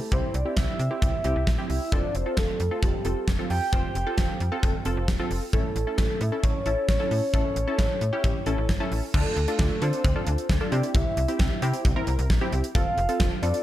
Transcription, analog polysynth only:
0.12 0.35 C4 medium
0.12 0.35 E4 medium
0.12 0.35 G4 medium
0.45 0.77 C4 medium
0.45 0.77 E4 medium
0.45 0.77 G4 medium
0.91 1.14 C4 medium
0.91 1.14 E4 medium
0.91 1.14 G4 medium
1.25 1.48 C4 medium
1.25 1.48 E4 medium
1.25 1.48 G4 loud
1.58 1.82 C4 medium
1.58 1.82 E4 medium
1.58 1.82 G4 medium
1.92 2.16 C4 medium
1.92 2.16 F4 medium
1.92 2.16 A4 medium
2.26 2.58 C4 medium
2.26 2.58 F4 medium
2.26 2.58 A4 medium
2.71 2.95 C4 medium
2.71 2.95 F4 medium
2.71 2.95 A4 medium
3.05 3.29 C4 medium
3.05 3.29 F4 medium
3.05 3.29 A4 medium
3.39 3.63 C4 medium
3.39 3.63 F4 medium
3.39 3.63 A4 medium
3.73 3.96 C4 medium
3.73 3.96 F4 medium
3.73 3.96 C5 medium
4.06 4.38 C4 medium
4.06 4.38 F4 medium
4.06 4.38 A4 loud
4.52 4.75 C4 medium
4.52 4.75 F4 medium
4.52 4.75 A4 loud
4.85 5.09 C4 medium
4.85 5.09 F4 medium
4.85 5.09 A4 loud
5.19 5.43 C4 medium
5.19 5.43 F4 medium
5.19 5.43 A4 loud
5.53 5.77 C#4 medium
5.53 5.77 E4 medium
5.53 5.77 A4 medium
5.87 6.19 C#4 medium
5.87 6.19 E4 medium
5.87 6.19 A4 medium
6.32 6.56 C#4 medium
6.32 6.56 E4 medium
6.32 6.56 A4 medium
6.66 6.90 C#4 medium
6.66 6.90 E4 medium
6.66 6.90 A4 medium
7.00 7.23 C#4 medium
7.00 7.23 E4 medium
7.00 7.23 A4 medium
7.34 7.57 C#4 medium
7.34 7.57 E4 medium
7.34 7.57 A4 medium
7.67 7.99 C#4 medium
7.67 7.99 E4 medium
7.67 7.99 A4 loud
8.13 8.36 C#4 medium
8.13 8.36 E4 medium
8.13 8.36 G4 loud
8.46 8.70 C#4 medium
8.46 8.70 E4 medium
8.46 8.70 A4 loud
8.80 9.04 C#4 medium
8.80 9.04 E4 medium
8.80 9.04 A4 loud
9.14 9.38 D4 medium
9.14 9.38 F4 medium
9.14 9.38 A4 medium
9.48 9.72 D4 medium
9.48 9.72 F4 medium
9.48 9.72 A4 medium
9.82 10.05 D4 medium
9.82 10.05 F4 medium
9.82 10.05 A4 medium
10.16 10.47 D4 medium
10.16 10.47 F4 medium
10.16 10.47 A4 medium
10.61 10.72 D4 medium
10.61 10.72 F4 medium
10.61 10.72 A4 medium
10.72 11.17 C4 medium
10.72 11.17 E4 medium
10.72 11.17 G4 medium
11.28 11.52 C4 medium
11.28 11.52 E4 medium
11.28 11.52 G4 medium
11.62 11.86 C4 loud
11.62 11.86 E4 medium
11.62 11.86 G4 loud
11.96 12.28 C4 medium
11.96 12.28 E4 medium
11.96 12.28 A#4 loud
12.41 12.65 C4 medium
12.41 12.65 E4 medium
12.41 12.65 G4 loud
12.75 12.99 C4 medium
12.75 12.99 F4 medium
12.75 12.99 A4 medium
13.09 13.32 C4 medium
13.09 13.32 F4 medium
13.09 13.32 A4 medium
13.43 13.62 C4 medium
13.43 13.62 F4 medium
13.43 13.62 A4 medium

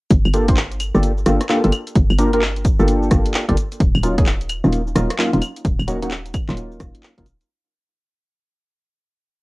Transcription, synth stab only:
0.34 0.46 A#3 medium
0.34 0.46 D4 medium
0.34 0.46 F4 medium
0.34 0.46 G4 medium
0.34 0.46 A4 loud
0.49 0.57 A#3 medium
0.49 0.57 D4 medium
0.49 0.57 F4 medium
0.49 0.57 G4 medium
0.49 0.57 C5 medium
0.95 1.12 A#3 medium
0.95 1.12 D4 medium
0.95 1.12 F4 medium
0.95 1.12 G4 medium
0.95 1.12 A4 medium
1.26 1.41 A#3 medium
1.26 1.41 D4 medium
1.26 1.41 F4 medium
1.26 1.41 G4 medium
1.26 1.41 A4 medium
1.49 1.62 A#3 loud
1.49 1.62 D4 medium
1.49 1.62 F4 medium
1.49 1.62 G4 medium
1.49 1.62 A4 loud
1.64 1.73 A#3 medium
1.64 1.73 D4 medium
1.64 1.73 F4 medium
1.64 1.73 G4 medium
1.64 1.73 A4 medium
2.18 2.31 A#3 loud
2.18 2.31 D4 medium
2.18 2.31 F4 medium
2.18 2.31 G4 medium
2.18 2.31 A#4 loud
2.33 2.42 A#3 medium
2.33 2.42 D4 medium
2.33 2.42 F4 medium
2.33 2.42 G4 medium
2.33 2.42 A#4 loud
2.79 3.45 A#3 medium
2.79 3.45 D4 medium
2.79 3.45 F4 medium
2.79 3.45 G4 medium
2.79 3.45 A4 loud
3.49 3.56 A#3 medium
3.49 3.56 D4 medium
3.49 3.56 F4 medium
3.49 3.56 G4 medium
3.49 3.56 A4 loud
4.03 4.16 F#3 medium
4.03 4.16 A#3 medium
4.03 4.16 C#4 medium
4.03 4.16 D#4 medium
4.03 4.16 F4 loud
4.18 4.27 F#3 medium
4.18 4.27 A#3 medium
4.18 4.27 C#4 medium
4.18 4.27 D#4 medium
4.18 4.27 G#4 medium
4.64 4.82 F#3 medium
4.64 4.82 A#3 medium
4.64 4.82 C#4 medium
4.64 4.82 D#4 medium
4.64 4.82 F4 medium
4.96 5.10 F#3 medium
4.96 5.10 A#3 medium
4.96 5.10 C#4 medium
4.96 5.10 D#4 medium
4.96 5.10 F4 medium
5.19 5.31 F#3 loud
5.19 5.31 A#3 medium
5.19 5.31 C#4 medium
5.19 5.31 D#4 medium
5.19 5.31 F4 loud
5.33 5.42 F#3 medium
5.33 5.42 A#3 medium
5.33 5.42 C#4 medium
5.33 5.42 D#4 medium
5.33 5.42 F4 medium
5.88 6.00 F#3 loud
5.88 6.00 A#3 medium
5.88 6.00 C#4 medium
5.88 6.00 D#4 medium
5.88 6.00 F#4 loud
6.02 6.11 F#3 medium
6.02 6.11 A#3 medium
6.02 6.11 C#4 medium
6.02 6.11 D#4 medium
6.02 6.11 F#4 loud
6.49 7.14 F#3 medium
6.49 7.14 A#3 medium
6.49 7.14 C#4 medium
6.49 7.14 D#4 medium
6.49 7.14 F4 loud
7.18 7.27 F#3 loud
7.18 7.27 A#3 medium
7.18 7.27 C#4 medium
7.18 7.27 D#4 medium
7.18 7.27 F4 loud

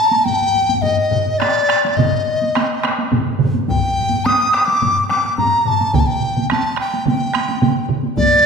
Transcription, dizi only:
0.00 0.26 A5 medium
0.24 0.83 G5 loud
0.82 1.40 D#5 medium
1.38 1.98 D5 medium
1.97 2.83 D#5 medium
3.69 4.27 G5 loud
4.25 4.56 D#6 medium
4.54 4.61 D6 medium
4.59 4.66 D#6 medium
4.65 5.09 D6 medium
5.09 5.36 D6 medium
5.38 5.61 A#5 medium
5.61 5.69 A#5 medium
5.67 5.96 A5 medium
5.94 6.01 G5 medium
5.99 6.08 A5 medium
6.06 6.50 G5 medium
6.51 6.76 A5 medium
6.80 7.05 G5 medium
7.08 7.86 G5 medium
8.17 8.46 D5 loud

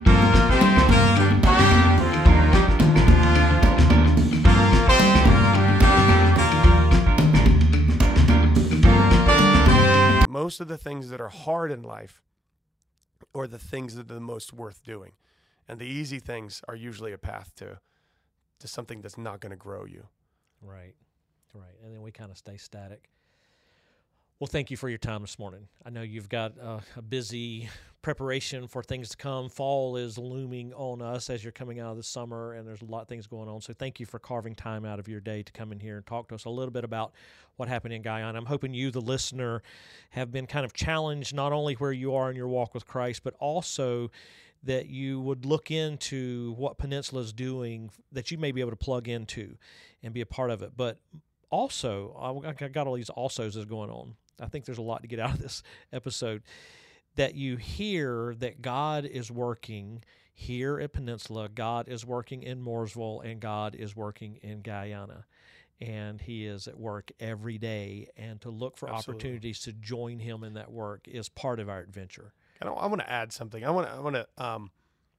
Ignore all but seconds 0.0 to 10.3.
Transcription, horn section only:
0.05 0.46 A#3 medium
0.05 0.46 A#4 loud
0.49 0.86 C4 loud
0.49 0.86 C5 loud
0.89 1.14 A#3 loud
0.89 1.14 A#4 loud
1.18 1.30 G3 medium
1.18 1.30 G4 medium
1.44 1.95 G3 loud
1.44 1.95 G4 loud
1.99 2.24 F3 medium
1.99 2.24 F4 medium
2.27 2.53 D#3 medium
2.27 2.53 D#4 medium
2.53 2.65 G3 medium
2.53 2.65 G4 medium
2.81 4.14 F3 loud
2.81 4.14 F4 loud
4.46 4.85 A#3 medium
4.46 4.85 A#4 loud
4.86 5.24 C4 loud
4.86 5.24 C5 loud
5.25 5.53 A#3 medium
5.25 5.53 A#4 loud
5.54 5.80 G3 medium
5.54 5.80 G4 medium
5.81 6.32 G3 loud
5.81 6.32 G4 loud
6.37 7.15 A#3 medium
6.37 7.15 A#4 medium
8.85 9.24 A#3 medium
8.85 9.24 A#4 medium
9.27 9.64 D4 loud
9.27 9.64 D5 loud
9.67 10.25 C4 loud
9.67 10.25 C5 loud

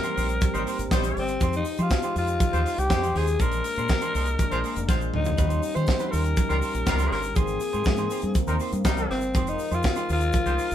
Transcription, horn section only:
0.54 0.62 G3 medium
0.54 0.62 D#4 medium
0.54 0.62 C5 medium
0.91 1.27 G3 medium
0.91 1.27 D#4 medium
0.91 1.27 C5 medium
2.52 2.60 G#3 medium
2.52 2.61 G4 medium
2.52 2.60 C5 medium
2.90 3.25 G#3 medium
2.90 3.25 G4 medium
2.90 3.25 C5 medium
4.51 4.59 G#3 medium
4.51 4.59 F4 medium
4.51 4.59 C5 medium
4.89 5.24 G#3 medium
4.89 5.24 F4 medium
4.89 5.24 C5 medium
6.50 6.58 G3 medium
6.50 6.58 F4 medium
6.50 6.58 A#4 medium
6.86 7.22 G3 medium
6.86 7.22 F4 medium
6.86 7.22 A#4 medium
8.48 8.56 G3 medium
8.48 8.56 D#4 medium
8.48 8.56 A#4 medium
8.85 9.21 G3 medium
8.85 9.20 D#4 medium
8.85 9.20 A#4 medium
10.46 10.54 G#3 medium
10.46 10.54 G4 medium
10.46 10.54 C5 medium

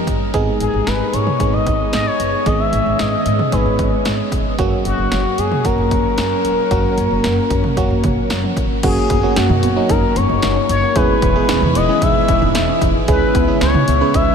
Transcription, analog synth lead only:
0.60 0.88 G#4 medium
0.87 1.15 B4 medium
1.13 1.55 C#5 loud
1.53 1.92 D#5 loud
1.93 2.08 D#5 loud
2.06 2.48 C#5 loud
2.46 2.61 D#5 loud
2.60 3.01 E5 loud
2.99 3.54 D#5 loud
3.53 4.06 B4 medium
4.85 5.40 F#4 loud
5.38 5.66 G#4 loud
5.65 8.30 A#4 loud
8.84 9.38 G#4 medium
9.37 9.91 F#4 medium
9.90 10.18 A#4 loud
10.16 10.69 C#5 loud
10.69 10.97 C#5 loud
10.96 11.77 B4 loud
11.75 12.04 D#5 loud
12.02 12.82 E5 loud
13.08 13.58 B4 medium
13.61 14.16 C#5 loud
14.14 14.35 E5 loud

